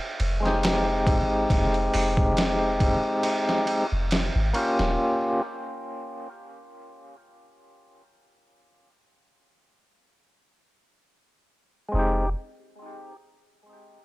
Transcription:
0.20 808-style bass F1, ride
0.40 tonewheel organ G#3 C4
0.45 tonewheel organ D#4 G4, snare
0.63 snare, ride
1.07 808-style bass G#1, kick, ride
1.50 808-style bass F1, kick, ride
1.74 ride
1.94 808-style bass F1, open hi-hat
2.17 kick
2.37 snare, ride
2.80 kick, ride
3.23 ride
3.49 snare
3.67 ride
3.92 808-style bass F1
4.11 snare, ride
4.35 808-style bass G#1
4.53 tonewheel organ A#3 C#4 F4 G4, ride
4.79 808-style bass D#1, snare
11.89 tonewheel organ G#3 C4
11.94 808-style bass F1, tonewheel organ D#4
11.99 tonewheel organ G4

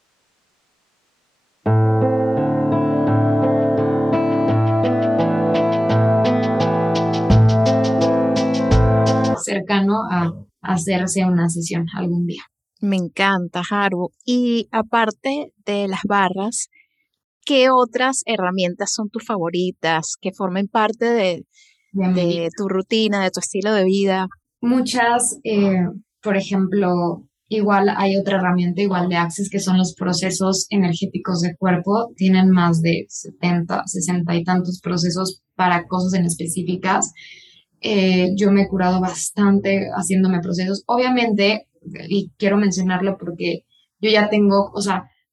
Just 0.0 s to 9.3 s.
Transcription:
1.66 steel-string acoustic guitar A2, harmonium A2, cabasa
1.80 harmonium C4
1.84 cabasa
2.01 steel-string acoustic guitar C4, cabasa
2.19 cabasa
2.37 steel-string acoustic guitar D3, cabasa
2.72 steel-string acoustic guitar E4, cabasa
2.89 harmonium D4, cabasa
2.94 harmonium E4
3.07 steel-string acoustic guitar A2, cabasa
3.42 steel-string acoustic guitar C4, cabasa
3.61 cabasa
3.77 steel-string acoustic guitar D3, cabasa
4.12 steel-string acoustic guitar E4, cabasa
4.31 cabasa
4.48 steel-string acoustic guitar A2, cabasa
4.66 cabasa
4.83 steel-string acoustic guitar B3, cabasa
5.02 cabasa
5.15 steel-string acoustic guitar E3, harmonium A3
5.19 cabasa
5.54 steel-string acoustic guitar E4, cabasa
5.72 cabasa
5.77 harmonium G4
5.89 steel-string acoustic guitar A2, cabasa
6.25 steel-string acoustic guitar B3, cabasa
6.43 cabasa
6.60 steel-string acoustic guitar E3, cabasa
6.95 steel-string acoustic guitar E4, cabasa
7.13 cabasa
7.30 upright bass A1, steel-string acoustic guitar A2, cabasa
7.49 cabasa
7.66 steel-string acoustic guitar C4, cabasa
7.84 cabasa
8.01 steel-string acoustic guitar E3, cabasa
8.36 steel-string acoustic guitar E4, cabasa
8.54 harmonium C5, cabasa
8.71 upright bass A1, steel-string acoustic guitar A2, cabasa
9.07 steel-string acoustic guitar C4, cabasa
9.24 cabasa

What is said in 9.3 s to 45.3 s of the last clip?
cercano a hacerse una sesión algún día. Me encanta, Haru. Y aparte de las barras, ¿qué otras herramientas son tus favoritas que formen parte de, de, tu rutina, de tu estilo de vida? Muchas, eh, por ejemplo, igual hay otra herramienta igual de Access que son los procesos energéticos de cuerpo. Tienen más de 70, 60 y tantos procesos para cosas en específicas. Eh, yo me he curado bastante haciéndome procesos. Obviamente, y quiero mencionarlo porque yo ya tengo, o sea,